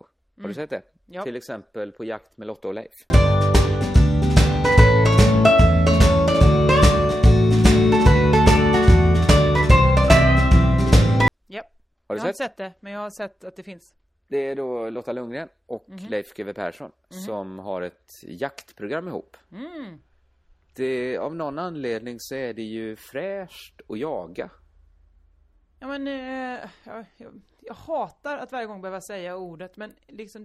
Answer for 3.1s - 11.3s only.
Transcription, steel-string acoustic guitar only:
X:1
M:4/4
L:1/8
Q:"Swing" 1/4=146
K:Dmix
V:1 name="Steel-string acoustic guitar"
[G,,D,G,B,DG]2 [G,,D,G,B,DG] [G,B,DG] [G,B,DG] [G,B,DG] [G,,D,G,B,DG]2 | [A,,E,A,^CA]2 [A,,E,A,CA] [A,CA] [E,A,CA] [A,CA] [A,,E,A,CA]2 | [D,A,DF]2 [D,A,DF] [A,DF] [D,A,DF] [A,DF] [D,A,DF]2 | [D,A,DF]2 [D,A,DF] [A,DF] [D,A,DF] [A,DF] [D,A,DF]2 |
[C,E,G,CG]2 [C,E,G,CG] [G,CG] [E,G,CG] [G,CG] [C,E,G,CG]2 |]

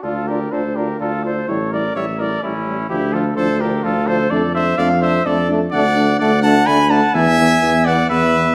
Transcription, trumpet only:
X:1
M:3/4
L:1/8
Q:1/4=127
K:Dm
V:1 name="Trumpet"
F G A G F A | A B ^c B ^C2 | E F A G F A | A c d c A z |
[K:Dlyd] d2 d f g f | e3 d B2 |]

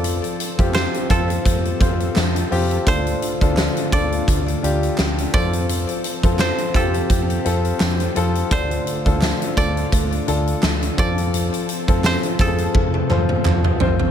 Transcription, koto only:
X:1
M:4/4
L:1/8
Q:"Swing 16ths" 1/4=85
K:F
V:1 name="Koto"
d2 c A4 z | c2 z d4 d- | d2 c A4 z | c2 z d4 d- |
d2 c A4 z |]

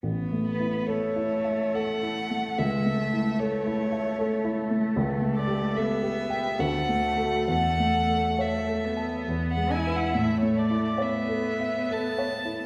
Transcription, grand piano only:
X:1
M:3/4
L:1/8
Q:1/4=71
K:A
V:1 name="Grand piano"
(3A,,, A, E (3A E e (3A E A, | (3C,, A, E (3A E e (3A E A, | (3C,, A, =G (3A G =g (3D,, A, [FA] | (3E,, A, A (3c A a (3E,, G, [EB] |
(3A,, A, E (3c A e (3A c E |]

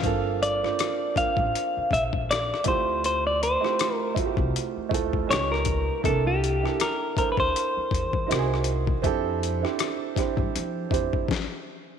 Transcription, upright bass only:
X:1
M:4/4
L:1/16
Q:"Swing 16ths" 1/4=80
K:F
V:1 name="Upright bass" clef=bass
G,,,4 z3 A,,, z2 B,,,4 D,,2- | D,,4 z3 C,, z2 D,,2 ^C,,4 | C,,4 z3 D,, z2 E,,2 C,,4 | F,,4 z3 G,, F,2 F,,2 z4 |]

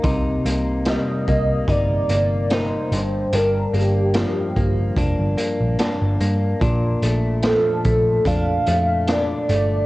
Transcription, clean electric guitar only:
X:1
M:4/4
L:1/8
Q:"Swing 16ths" 1/4=73
K:Bb
V:1 name="Clean electric guitar"
[C,E] B, G, B, E B, E G,, | [G,,D] B, F, B, D B, D B, | [B,,D] A, F, A, D A, D A, |]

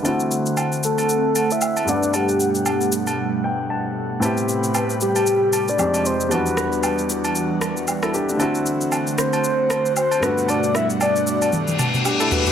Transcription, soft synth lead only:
X:1
M:4/4
L:1/16
Q:"Swing 16ths" 1/4=115
K:G
V:1 name="Soft synth lead"
z6 A4- A e3 d2 | G6 z8 z2 | z6 G4- G d3 c2 | B6 z8 z2 |
z6 c6 c2 B2 | d2 e2 d4 z8 |]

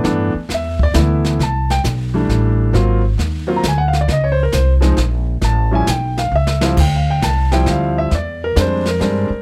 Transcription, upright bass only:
X:1
M:3/4
L:1/8
Q:"Swing" 1/4=134
K:G
V:1 name="Upright bass" clef=bass
G,, z E,,2 D,,2 | [K:C] C,,2 B,,,2 A,,,2 | _A,,,2 _E,,2 D,,2 | _D,,2 C,,2 _B,,,2 |
A,,,2 B,,,2 ^C,,2 | D,,2 C,,2 D,,2 | E,,2 F,,2 G,, z |]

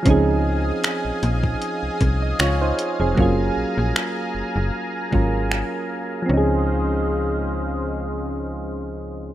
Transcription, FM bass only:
X:1
M:4/4
L:1/16
Q:"Swing 16ths" 1/4=77
K:Db
V:1 name="FM bass" clef=bass
D,,4 z B,,, B,,,2 z C,, C,,2 D,,2 z F,,, | G,,,2 B,,, B,,, z2 G,,, G,,, z2 A,,,3 z3 | D,,16 |]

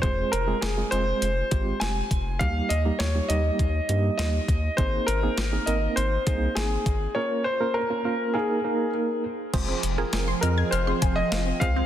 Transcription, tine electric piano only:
X:1
M:4/4
L:1/16
Q:1/4=101
K:Fm
V:1 name="Tine electric piano"
[A,CFA]2 z [A,CFA] z [A,CFA] [A,CFA]3 z [A,CFG]4 z2 | [G,B,EG]2 z [G,B,EG] z [G,B,EG] [G,B,EG]3 z [G,B,EG]4 z2 | [B,CEA]2 z [B,CEA] z [B,CEA] [B,CEB]3 z [B,CEA]4 z2 | [B,DFB]2 z [B,DFB] z [B,DFB] [B,DFB]2 [B,EAB]2 [B,EAB]4 z2 |
[CFAc]2 z [CFAB]2 z [CFAe]2 z [CFAc]3 z2 [CFAc] z |]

